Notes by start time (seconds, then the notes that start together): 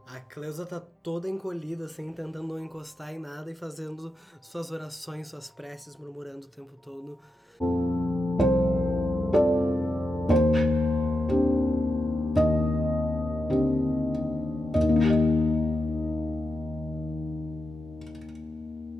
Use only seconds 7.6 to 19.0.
Already playing: F2 C4 F4 A4
8.39 C2 C5
9.33 C4 F4 A4 D5
10.29 D#2 C5
11.29 C4 D4 G4
12.36 D#2 D#5
13.50 D3 C4 G4
14.74 D#2 D#5
14.82 D#3
14.89 A#3
14.96 D#4
15.03 G4
15.10 D#5